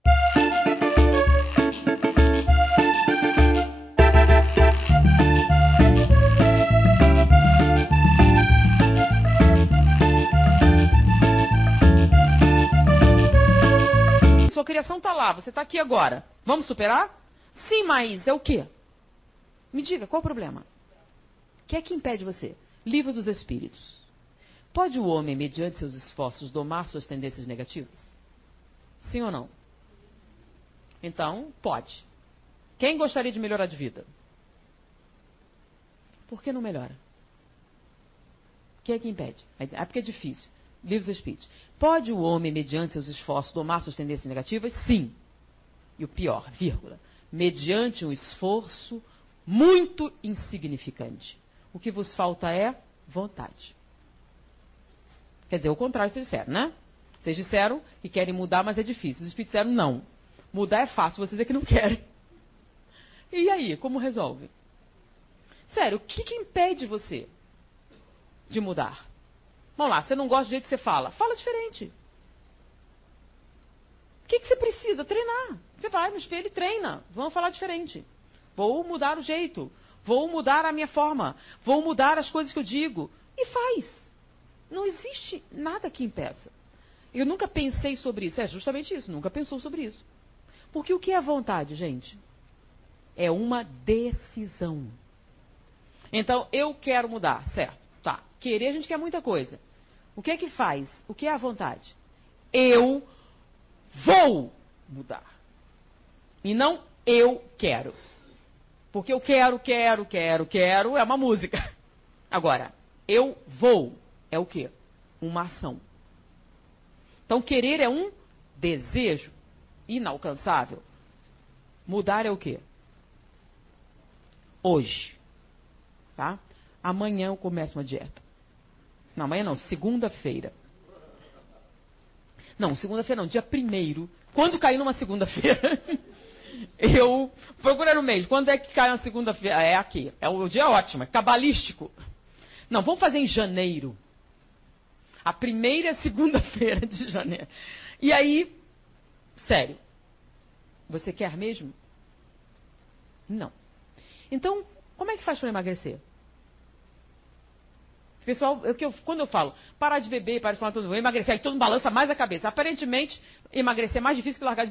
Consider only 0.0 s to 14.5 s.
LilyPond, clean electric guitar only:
\new Staff \with { instrumentName = "Clean electric guitar" } { \time 4/4 \key d \minor \tempo 4 = 199 r4 <d' f' a'>8 r8 <d' f' a'>8 <d' f' a'>8 <d' f' a'>8 r8 | r4 <cis' e' a'>8 r8 <cis' e' a'>8 <cis' e' a'>8 <cis' e' a'>8 r8 | r4 <d' f' a'>8 r8 <d' f' a'>8 <d' f' a'>8 <d' f' a'>8 r8 | r4 <e' g' a'>8 <e' g' a'>8 <e' g' a'>8 r8 <e' g' a'>8 r8 |
r4 <d' f' a'>8 r4. <d' f' a'>8 r8 | r4 <cis' e' a'>8 r4. <cis' e' g'>8 r8 | r4 <d' f' a'>8 r4. <d' f' g'>8 r8 | r4 <cis' e' a'>8 r4. <cis' e' a'>8 r8 |
r4 <d' f' a'>8 r4. <d' f' a'>8 r8 | r4 <cis' e' a'>8 r4. <cis' e' a'>8 r8 | r4 <d' f' a'>8 r4. <d' f' a'>8 r8 | r4 <cis' e' a'>8 r4. <cis' e' a'>8 r8 | }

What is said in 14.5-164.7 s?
sua criação está lá. Você está aqui agora. Vamos superar? Sim, mas é o quê? Me diga, qual o problema? O que é que impede você? Livro dos Espíritos. Pode o homem, mediante seus esforços, domar suas tendências negativas? Sim ou não? Então, pode. Quem gostaria de melhorar de vida? Por que não melhora? O que é que impede? É porque é difícil. Livros Espíritos. Pode o homem, mediante seus esforços, domar suas tendências negativas? Sim. E o pior, vírgula, mediante um esforço muito insignificante. O que vos falta é vontade. Quer dizer, o contrário vocês disseram, né? Vocês disseram que querem mudar, mas é difícil. Os espíritos disseram não. Mudar é fácil, vocês é que não querem. E aí, como resolve? Sério, o que, que impede você de mudar? Vamos lá, você não gosta do jeito que você fala. Fala diferente. O que, que você precisa? Treinar. Você vai no espelho e treina. Vamos falar diferente. Vou mudar o jeito. Vou mudar a minha forma. Vou mudar as coisas que eu digo. E faz. Não existe nada que impeça. Eu nunca pensei sobre isso. É justamente isso. Nunca pensou sobre isso. Porque o que é vontade, gente? É uma decisão. Então, eu quero mudar, certo? Tá. Querer, a gente quer muita coisa. O que é que faz? O que é a vontade? Eu vou mudar. E não eu quero. Porque eu quero, quero, quero, quero é uma música. Agora, eu vou é o quê? Uma ação. Então, querer é um desejo inalcançável. Mudar é o quê? Hoje. Tá? Amanhã eu começo uma dieta. Não, amanhã não, segunda-feira. Não, segunda-feira não, dia primeiro. Quando cair numa segunda-feira, eu procuro no mês. Quando é que cai na segunda-feira? É aqui. É o dia ótimo, é cabalístico. Não, vamos fazer em janeiro. A primeira segunda-feira de janeiro. E aí, sério, você quer mesmo? Não. Então, como é que faz para emagrecer? Pessoal, eu, eu, quando eu falo parar de beber, parar de falar tudo, emagrecer, aí todo mundo balança mais a cabeça. Aparentemente, emagrecer é mais difícil que largar de